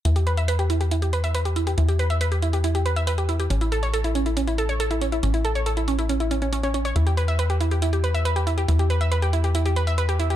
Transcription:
<<
  \new Staff \with { instrumentName = "Synth pluck" } { \time 4/4 \key e \minor \tempo 4 = 139 e'16 g'16 b'16 e''16 b'16 g'16 e'16 g'16 e'16 g'16 b'16 e''16 b'16 g'16 e'16 g'16 | e'16 g'16 b'16 e''16 b'16 g'16 e'16 g'16 e'16 g'16 b'16 e''16 b'16 g'16 e'16 g'16 | cis'16 e'16 a'16 cis''16 a'16 e'16 cis'16 e'16 cis'16 e'16 a'16 cis''16 a'16 e'16 cis'16 e'16 | cis'16 e'16 a'16 cis''16 a'16 e'16 cis'16 e'16 cis'16 e'16 cis'16 cis'16 cis'16 cis'16 cis'16 cis''16 |
e'16 g'16 b'16 e''16 b'16 g'16 e'16 g'16 e'16 g'16 b'16 e''16 b'16 g'16 e'16 g'16 | e'16 g'16 b'16 e''16 b'16 g'16 e'16 g'16 e'16 g'16 b'16 e''16 b'16 g'16 e'16 g'16 | }
  \new Staff \with { instrumentName = "Analog synth bass" } { \clef bass \time 4/4 \key e \minor e,1 | e,1 | a,,1 | a,,1 |
e,1 | e,1 | }
  \new DrumStaff \with { instrumentName = "Drums" } \drummode { \time 4/4 hh16 hh16 hh16 hh16 hh16 hh16 hh16 hh16 hh16 hh16 hh16 hh16 hh16 hh16 hh16 hh16 | hh16 hh16 hh16 hh16 hh16 hh16 hh16 hh16 hh16 hh16 hh16 hh16 hh16 hh16 hh16 hh16 | hh16 hh16 hh16 hh16 hh16 hh16 hh16 hh16 hh16 hh16 hh16 hh16 hh16 hh16 hh16 hh16 | hh16 hh16 hh16 hh16 hh16 hh16 hh16 hh16 hh16 hh16 hh16 hh16 hh16 hh16 hh16 hh16 |
hh16 hh16 hh16 hh16 hh16 hh16 hh16 hh16 hh16 hh16 hh16 hh16 hh16 hh16 hh16 hh16 | hh16 hh16 hh16 hh16 hh16 hh16 hh16 hh16 hh16 hh16 hh16 hh16 hh16 hh16 hh16 hh16 | }
>>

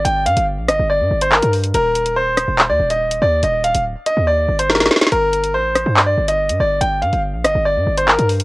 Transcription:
<<
  \new Staff \with { instrumentName = "Grand piano" } { \time 4/4 \key g \minor \tempo 4 = 142 g''8 f''8 r8 ees''8 d''8. c''16 bes'8 r8 | bes'4 c''4~ c''16 d''8 ees''8. d''8 | ees''8 f''8 r8 ees''8 d''8. c''16 bes'8 r8 | bes'4 c''4~ c''16 d''8 ees''8. d''8 |
g''8 f''8 r8 ees''8 d''8. c''16 bes'8 r8 | }
  \new Staff \with { instrumentName = "808-style bass" } { \clef bass \time 4/4 \key g \minor g,,8 g,16 g,,8 bes,,16 g,,16 g,,8 g,16 g,,8. g,8. | ees,,4.~ ees,,16 ees,,8 ees,16 ees,,4 ees,8 | ees,,8. d,,8 r8 ees,8. g,,4 r8 | g,,4 a,,8. g,8. g,,8. g,16 g,,8 |
g,,8 g,16 g,,8 bes,,16 g,,16 g,,8 g,16 g,,8. g,8. | }
  \new DrumStaff \with { instrumentName = "Drums" } \drummode { \time 4/4 hh8 hh16 hh16 r8 <hh ss>8 r8. hh16 hc16 hh16 hho16 hh16 | hh8 hh16 hh16 r8 <hh ss>8 hc8. hh16 r16 hh8. | hh8 hh16 hh16 r8 hh8 r8. hh16 sn32 sn32 <hh sn>32 sn32 sn32 sn32 <hh sn>32 sn32 | hh8 hh16 hh16 r8 <hh ss>8 hc8. hh16 r16 hh8. |
hh8 hh16 hh16 r8 <hh ss>8 r8. hh16 hc16 hh16 hho16 hh16 | }
>>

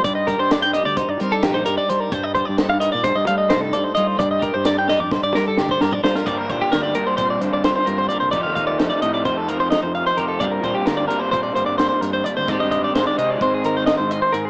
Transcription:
<<
  \new Staff \with { instrumentName = "Clean electric guitar" } { \time 9/8 \key g \minor \tempo 4. = 87 d''16 ees''16 bes'16 c''16 d''16 g''16 ees''16 d''16 c''16 d''16 bes'16 a'16 g'16 c''16 bes'16 d''16 c''16 bes'16 | c''16 ees''16 c''16 d''16 c''16 f''16 ees''16 d''16 c''16 ees''16 f''16 ees''16 c''16 a'16 d''16 c''16 ees''16 c''16 | d''16 ees''16 bes'16 c''16 d''16 g''16 ees''16 d''16 c''16 d''16 bes'16 a'16 g'16 c''16 bes'16 d''16 c''16 bes'16 | d''16 bes'16 c''16 g'16 bes'16 d''16 bes'16 c''16 c''16 d''16 c''16 d''16 c''16 c''16 bes'16 c''16 d''16 c''16 |
d''16 f''16 f''16 d''16 c''16 d''16 ees''16 d''16 c''16 a'16 bes'16 c''16 ees''16 c''16 f''16 c''16 bes'16 a'16 | d''16 bes'16 c''16 g'16 bes'16 d''16 bes'16 c''16 c''16 d''16 c''16 d''16 c''16 c''16 bes'16 c''16 d''16 c''16 | d''16 ees''16 ees''16 d''16 c''16 d''16 ees''16 d''16 c''16 aes'16 bes'16 c''16 ees''16 c''16 ees''16 c''16 bes'16 aes'16 | }
  \new Staff \with { instrumentName = "Clean electric guitar" } { \time 9/8 \key g \minor << { r4 d'8 g'8 ees'8 c'16 d'16 ees'4. | r4 ees'8 bes'8 r4 ees'8 a'8 f'8 | r4 d'8 g'16 bes'16 r4 d'8 g'16 bes'16 f'8 | bes'8 d'16 f'4~ f'16 c'4 f'8 c'8 bes'8 |
g'8 ees'2~ ees'8 ees'4 g'8 | <g c' f' bes'>8 f'4. c'2~ c'8 | <c' d' g'>2 c'4. c'8 aes'8 | } \\ { g,8 g2. g8 g,8 | g,8 g4. g,8 a2 | g,8 g4. g,8 g2 | g,4 g4. d4. g,8 |
f4 a4. f4. f8 | g,4 g4. d4. g,8 | r4 aes4. ees4. aes,8 | } >> }
  \new Staff \with { instrumentName = "Overdriven electric guitar" } { \clef bass \time 9/8 \key g \minor r1 r8 | r1 r8 | r1 r8 | <g, d g bes d'>4. <g, d g bes d'>2. |
<f, c ees a ees'>4. <f, c ees a ees'>2. | <g, d g bes d'>4. <g, d g bes d'>2. | <aes, ees aes c' ees'>4. <aes, ees aes c' ees'>2. | }
  \new Staff \with { instrumentName = "Fingered electric bass" } { \clef bass \time 9/8 \key g \minor g,8. g,4 d,16 r16 g,16 g8 bes,,8 g,16 r16 g8 | g,8. g,4 bes,16 g,16 g,16 g8 c,8 g,16 r16 g8 | g,8. g,4 f,16 g,16 g,16 g8 d,8 g,16 r16 g8 | g,8 bes,16 r16 d,8 r8 bes,8 g,16 g,8 r16 g,8 r16 c,16 |
f,16 ees,8. f,16 r16 a,8 f,4~ f,16 f,8 r16 f,8 | g,8 bes,16 r16 d,8 r8 bes,8 g,16 g,8 r16 g,8 r16 d,16 | aes,16 g,8. aes,16 r16 c8 aes,4~ aes,16 aes,8 r16 aes,8 | }
  \new DrumStaff \with { instrumentName = "Drums" } \drummode { \time 9/8 <hh bd>8 <hh bd>8 <hh sn>8 <hh sn>8 <hh bd>8 hh8 <hh sn>8 <hh sn>8 hh8 | <hh bd>8 <hh bd>8 <hh sn>8 hh8 <hh bd sn>8 hh8 <hh sn>8 hh8 hh8 | <hh bd>8 <hh bd>8 <hh sn>8 sn8 <bd sn>8 sn8 sn16 bd16 sn16 tomfh16 sn16 sn16 | <hh bd>8 <hh bd>8 <hh sn>8 hh8 <hh bd>8 hh8 <hh sn>8 hh8 hh8 |
<hh bd>8 <hh bd>8 <hh sn>8 hh8 <hh bd>8 hh8 <hh sn>8 hh8 hh8 | <hh bd>8 <hh bd>8 <hh sn>8 hh8 <hh bd>8 hh8 <hh sn>8 <hh sn>8 hh8 | <hh bd>8 <hh bd>8 <hh sn>8 hh8 <hh bd>8 hh8 <hh sn>8 hh8 hh8 | }
>>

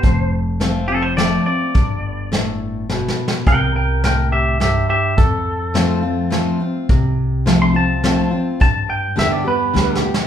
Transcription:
<<
  \new Staff \with { instrumentName = "Clean electric guitar" } { \time 3/4 \key f \lydian \tempo 4 = 105 c''8 r4 a'16 c''16 d''8 d''8~ | d''2~ d''8 r8 | <bes' g''>8 <bes' g''>8 <bes' g''>8 <g' e''>8 <g' e''>8 <g' e''>8 | a'2 r4 |
r4 r16 c'''16 a''4. | a''8 g''8 e''16 d''16 b'4 r8 | }
  \new Staff \with { instrumentName = "Steel-string acoustic guitar" } { \time 3/4 \key f \lydian << { r4 <f a c' f'>8 <c' f'>8 <f a c' f'>8 <c' f'>8 | r2. | r2. | r4 <f a c' f'>8 <c' f'>8 <f a c' f'>8 <c' f'>8 |
r4 <f a c' f'>8 <c' f'>8 <f a c' f'>8 <c' f'>8 | r4 <d g b g'>8 <b g'>8 <d g b g'>8 <b g'>8 | } \\ { f,2 r4 | g,4 a,4 b,4 | c4 a,4 g,4 | f,2 r4 |
c2 r4 | g,2 r4 | } >> }
  \new Staff \with { instrumentName = "Upright bass" } { \clef bass \time 3/4 \key f \lydian f,,2. | g,,2. | c,2. | f,2. |
c,2. | g,4 e,4 d,4 | }
  \new DrumStaff \with { instrumentName = "Drums" } \drummode { \time 3/4 <hh bd>4 <hh sn>4 <hh sn>4 | <hh bd>4 <hh sn>4 \tuplet 3/2 { sn8 sn8 sn8 } | <hh bd>4 <hh sn>4 <hh sn>4 | <hh bd>4 <hh sn>4 <hh sn>4 |
<hh bd>4 <hh sn>4 <hh sn>4 | <hh bd>4 <hh sn>4 \tuplet 3/2 { sn8 sn8 sn8 } | }
>>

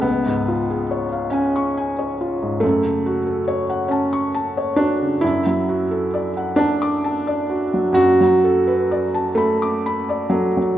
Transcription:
\new Staff \with { instrumentName = "Felt piano" } { \time 6/8 \key fis \minor \tempo 4. = 45 << { cis,16 gis,16 eis'16 gis'16 cis''16 eis''16 gis''16 cis'''16 gis''16 cis''16 eis'16 gis,16 | fis,16 cis16 fis'16 a'16 cis''16 fis''16 a''16 cis'''16 a''16 cis''16 fis'16 cis16 | \key b \dorian fis,16 fis16 fis'16 a'16 d''16 fis''16 a''16 d'''16 a''16 d''16 fis'16 fis16 | fis,16 fis16 a'16 b'16 d''16 a''16 b''16 d'''16 b''16 d''16 a'16 fis16 | } \\ { b4. cis'4. | a4. cis'8 r8 d'8 | e'4. d'4. | fis'4. a4 fis8 | } >> }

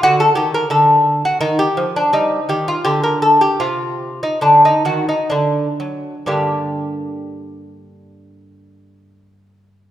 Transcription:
<<
  \new Staff \with { instrumentName = "Lute" } { \time 4/4 \key g \minor \tempo 4 = 71 fis'16 a'16 g'16 bes'16 a'8. fis'16 ees'16 g'8 d'16 ees'8 g'16 f'16 | g'16 bes'16 a'16 g'16 f'8. ees'16 d'16 ees'16 fis'16 ees'16 d'4 | <g, d bes d' g'>1 | }
  \new Staff \with { instrumentName = "Lute" } { \clef bass \time 4/4 \key g \minor d8 ees8 d4 ees8 f8 g8 ees8 | d4 c4 d8 ees8 d8 fis8 | r1 | }
>>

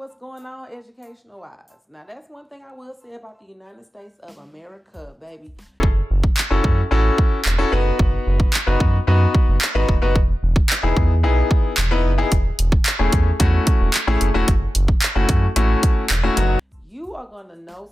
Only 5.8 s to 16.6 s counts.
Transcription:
<<
  \new Staff \with { instrumentName = "Grand piano" } { \time 4/4 \key fis \dorian \tempo 4 = 111 r4 r16 <cis' e' fis' a'>8 r16 <cis' e' fis' a'>4 r16 <cis' e' fis' a'>16 <b dis' fis' b'>8~ | <b dis' fis' b'>4 r16 <b dis' fis' b'>8 r16 <b dis' fis' b'>4 r16 <b dis' fis' b'>16 r16 <b dis' fis' b'>16 | r4 r16 <b dis' e' gis'>8 r16 <b dis' e' gis'>4 r16 <b dis' e' b'>16 r16 <b dis' e' gis'>16 | r4 r16 <a cis' e' gis'>8 r16 <a cis' e' fis'>4 r16 <a cis' e' gis'>16 r16 <a cis' e' fis'>16 |
r4 r16 <a cis' e' fis'>8 r16 <a cis' e' fis'>4 r16 <a cis' e' fis'>16 <fis b dis' fis'>8 | }
  \new Staff \with { instrumentName = "Analog synth bass" } { \clef bass \time 4/4 \key fis \dorian fis,,8 fis,,8 r16 fis,,16 fis,8 a,,8 r8 e,,8 fis,,8 | fis,,8 fis,,8 r16 fis,,16 fis,8 fis,8 r16 fis,,16 r16 gis,,16 e,,16 fis,,16 | e,,8 e,,8 r16 e,,16 e,8 b,,8 r8 e,,8 fis,,8 | e,,8 e,,8 r16 e,,16 e,8 e,8 r16 e,,16 r16 a,,16 fis,,16 e,,16 |
fis,,8 fis,,8 r16 fis,,16 fis,8 a,,8 r8 e,,8 fis,,8 | }
  \new DrumStaff \with { instrumentName = "Drums" } \drummode { \time 4/4 bd8. bd16 hc8 bd8 r8 bd8 hc4 | bd8. bd16 hc8 bd8 r8 bd8 hc8 bd8 | bd8. bd16 hc8 bd8 r8 bd8 hc4 | <hh bd>8 hh16 bd16 <hc hh>8 <hh bd>8 <hh bd>8 <hh bd>8 <hc hh>8 hh8 |
<hh bd>8 hh16 bd16 <hc hh>8 <hh bd>8 hh8 <hh bd>8 <hc hh>8 hh8 | }
>>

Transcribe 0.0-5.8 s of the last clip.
what's going on educational wise. Now, that's one thing I will say about the United States of America, baby.